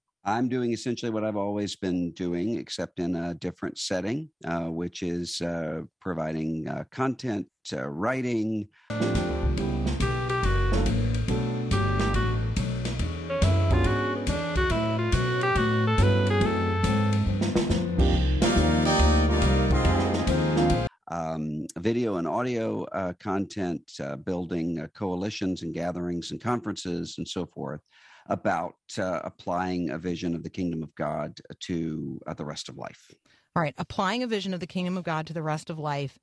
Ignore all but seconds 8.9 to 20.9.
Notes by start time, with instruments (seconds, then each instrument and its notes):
Already playing: upright bass A2, steel-string acoustic guitar F3 A3 D4 G4, tenor saxophone D4
9.00 grand piano F3 A3 C4 D4 G4, snare
9.14 upright bass F2, steel-string acoustic guitar F3 A3 D4 G4, kick, snare, hi-hat pedal, ride
9.29 upright bass D2
9.43 upright bass C2, kick
9.57 upright bass C#2, steel-string acoustic guitar C#3 B3 E4 G4, grand piano G3 B3 C#4 E4 G4, kick, ride
9.86 snare
10.00 upright bass B1, steel-string acoustic guitar C#3 B3 E4 G4, tenor saxophone G4, kick, hi-hat pedal, ride
10.29 tenor saxophone G4, ride
10.43 upright bass F#1, steel-string acoustic guitar F#2 E3 A#3 D4, tenor saxophone F#4, kick, ride
10.72 grand piano F#3 A#3 D4 E4 A4, snare
10.86 upright bass A1, steel-string acoustic guitar F#2 E3 A#3 D4, kick, hi-hat pedal, ride
11.14 ride
11.28 upright bass B1, steel-string acoustic guitar B2 F#3 A3 D4, grand piano A3 B3 D4 F#4 A4, kick, ride
11.71 upright bass G1, steel-string acoustic guitar B2 F#3 A3 D4, tenor saxophone G4, kick, hi-hat pedal, ride
11.99 tenor saxophone G4, snare, ride
12.14 upright bass A1, steel-string acoustic guitar B2 F#3 A3, tenor saxophone F#4, kick, ride
12.18 steel-string acoustic guitar D4
12.56 upright bass B1, steel-string acoustic guitar B2 F#3 A3 D4, kick, hi-hat pedal, ride
12.85 snare, ride
12.99 upright bass E2, steel-string acoustic guitar E3 D4 G#4 C#5, kick, ride
13.29 tenor saxophone C#4
13.42 upright bass F#2, steel-string acoustic guitar E3 D4 G#4 C#5, tenor saxophone E4, kick, snare, hi-hat pedal, ride
13.70 grand piano B3 C#4 D4 F#4 G#4, tenor saxophone F4, kick, ride
13.84 upright bass G#2, steel-string acoustic guitar E3 D4 G#4 C#5, tenor saxophone F#4, kick, ride
14.16 tenor saxophone B3
14.27 upright bass E2, steel-string acoustic guitar E3 D4 G#4 C#5, tenor saxophone D4, kick, hi-hat pedal, ride
14.56 tenor saxophone F#4, kick, ride
14.70 steel-string acoustic guitar A2 F#3 B3 C#4, upright bass A2, tenor saxophone E4, kick, ride
14.99 tenor saxophone F4
15.12 steel-string acoustic guitar A2 F#3 B3 C#4, upright bass B2, tenor saxophone F#4, kick, hi-hat pedal, ride
15.41 tenor saxophone G4, ride
15.55 steel-string acoustic guitar A2 F#3 B3 C#4, upright bass A2, tenor saxophone F#4, kick, ride
15.87 tenor saxophone A4
15.98 upright bass G2, steel-string acoustic guitar A2 F#3 B3 C#4, grand piano B3 C#4 E4 F#4 A4, kick, hi-hat pedal, ride
16.02 tenor saxophone B4
16.27 tenor saxophone G#4, ride
16.40 steel-string acoustic guitar F#2 E3 A3 C4, upright bass F#2, grand piano A3 C4 E4 F#4 G#4, kick, ride
16.46 tenor saxophone A4
16.83 steel-string acoustic guitar F#2 E3 A3 C4, upright bass G#2, kick, hi-hat pedal, ride
17.13 ride
17.26 steel-string acoustic guitar G2 F3 B3 D4, upright bass G2
17.41 snare
17.56 muted upright bass stroke, snare
17.69 upright bass F2, steel-string acoustic guitar G2 F3 B3 D4, snare, hi-hat pedal
17.97 grand piano C3 F3 A#3 D4 D#4 G4, kick, crash
18.12 upright bass C2, steel-string acoustic guitar C3 F3 A#3 D#4, kick
18.41 trombone section G3 A#3 F4, trumpet section D#4 A#4 D5 F5, muted upright bass stroke, snare, ride
18.54 upright bass D#2, steel-string acoustic guitar C3 F3 A#3, grand piano F3 A#3 D#4 G4 D5, hi-hat pedal
18.58 steel-string acoustic guitar D#4
18.85 trombone section A#3 D#4 G4, trumpet section D#4 A#4 D5 G5, ride
18.98 upright bass D2, steel-string acoustic guitar C3 F3 A#3 D#4, kick, ride
19.26 trombone section D#3 G3 A#3 D4 F4, trumpet section D#4 A#4 D5 F5
19.42 upright bass C2, steel-string acoustic guitar C3 F3 A#3 D#4, kick, hi-hat pedal, ride
19.70 trombone section D#3 G#3 C4 D#4 F4, trumpet section C4 F4 G#4 D#5, kick, ride
19.83 upright bass F2, grand piano F3 G#3 C4 D#4 G4, steel-string acoustic guitar F3 C4 D#4, kick, ride
19.88 steel-string acoustic guitar G#4
19.99 snare
20.13 trombone section G#3 C4 D#4, trumpet section C4 F4 G#4 D#5, snare
20.27 upright bass D#2, steel-string acoustic guitar F3 C4 D#4 G#4, trombone section G#3 C4 F4, trumpet section D#4 G#4 C5 F5, kick, hi-hat pedal, ride
20.56 grand piano F3 A#3 C4 D4 F4, snare
20.70 upright bass A#1, steel-string acoustic guitar A#2 G#3 C4 D4, kick, ride